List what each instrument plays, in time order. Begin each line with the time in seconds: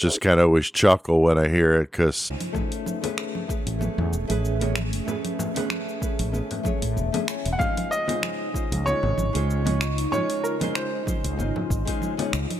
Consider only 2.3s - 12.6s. Already playing: ambient pad C#3 D#4 F4 C5
2.40 open hi-hat, low conga, cabasa
2.52 nylon-string guitar A3 C#4 G#4 B4, ambient pad A3 C#4 G#4, kick, low conga, cabasa
2.72 open hi-hat, cabasa
2.86 low conga, cabasa
3.02 nylon-string guitar A3 C#4 G#4 B4, open hi-hat, high conga, cabasa
3.18 finger snap, cabasa
3.35 low conga
3.47 nylon-string guitar A3 C#4 G#4 B4, kick, cabasa
3.67 fretless electric bass A1, open hi-hat, cabasa
3.79 nylon-string guitar A3 C#4 E4 G#4 B4, high conga, low conga, cabasa
3.98 fretless electric bass E2, low conga
4.12 fretless electric bass E1, cabasa
4.27 fretless electric bass A1, nylon-string guitar A3 C#4 E4 G#4 B4, open hi-hat, low conga, cabasa
4.45 cabasa
4.60 nylon-string guitar A3 C#4 G#4 C#5, open hi-hat, high conga
4.76 finger snap, low conga, cabasa
4.93 open hi-hat, cabasa
5.05 nylon-string guitar A3 C#4 G#4 B4, low conga, cabasa
5.25 open hi-hat, low conga, cabasa
5.39 low conga, cabasa
5.54 nylon-string guitar A3 C#4 G#4 B4, open hi-hat, high conga, cabasa
5.70 finger snap, low conga, cabasa
5.89 cabasa
6.00 nylon-string guitar A3 C#4 G#4 B4, kick, cabasa
6.19 fretless electric bass A1, open hi-hat, low conga, cabasa
6.32 nylon-string guitar A3 C#4 E4 G#4 B4, high conga, cabasa
6.51 open hi-hat, low conga
6.63 nylon-string guitar A3 C#4 E4 G#4 C#5, kick, low conga, cabasa
6.82 fretless electric bass A2, kick, open hi-hat, cabasa
6.97 fretless electric bass E1, cabasa
7.12 nylon-string guitar A3 C#4 G#4 E5, open hi-hat, high conga, low conga
7.26 nylon-string guitar A3 C#4 E4 G#4 C#5, finger snap, cabasa
7.46 fretless electric bass E1, open hi-hat, cabasa
7.53 grand piano F#5
7.58 ambient pad C#3 D#4 F4 D#5, nylon-string guitar G#3 C#4 D#4 F4 C5, grand piano F5, kick, low conga, cabasa
7.77 open hi-hat, low conga, cabasa
7.91 grand piano D#5, cabasa
8.07 nylon-string guitar G#3 C#4 D#4 F4 C5, open hi-hat, high conga, cabasa
8.23 finger snap, low conga, cabasa
8.52 nylon-string guitar G#3 C#4 D#4 F4 C5, kick, cabasa
8.72 fretless electric bass C#2, open hi-hat, low conga, cabasa
8.84 nylon-string guitar G#3 C#4 D#4 F4 C#5, grand piano C#5, high conga, cabasa
9.03 fretless electric bass G#1, low conga
9.18 fretless electric bass G#1, low conga, cabasa
9.33 fretless electric bass C#2, nylon-string guitar G#3 C#4 D#4 F4 C5, open hi-hat, cabasa
9.50 cabasa
9.65 nylon-string guitar G#3 C#4 D#4 F4 C#5, open hi-hat, high conga, low conga
9.81 finger snap, cabasa
9.98 open hi-hat, cabasa
10.11 nylon-string guitar G#3 C#4 D#4 F4 C#5, grand piano C#5, low conga, cabasa
10.30 open hi-hat, cabasa
10.43 grand piano A#4, cabasa
10.60 nylon-string guitar G#3 C#4 D#4 F4 C5, open hi-hat, high conga, low conga, cabasa
10.75 grand piano C5, finger snap, cabasa
11.05 nylon-string guitar G#3 C#4 D#4 F4 C5, kick, low conga, cabasa
11.24 fretless electric bass C#2, open hi-hat, cabasa
11.36 fretless electric bass G#1, nylon-string guitar G#3 C#4 D#4 F4 C5, high conga, cabasa
11.56 low conga
11.70 fretless electric bass G#1, kick, cabasa
11.85 nylon-string guitar G#3 C#4 D#4 F4 C5, kick, open hi-hat, cabasa
12.02 low conga, cabasa
12.17 nylon-string guitar G#3 C#4 D#4 F4 C#5, open hi-hat, high conga
12.33 fretless electric bass C#2, finger snap, cabasa
12.51 open hi-hat, low conga, cabasa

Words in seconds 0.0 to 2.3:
just kind of always chuckle when I hear it because.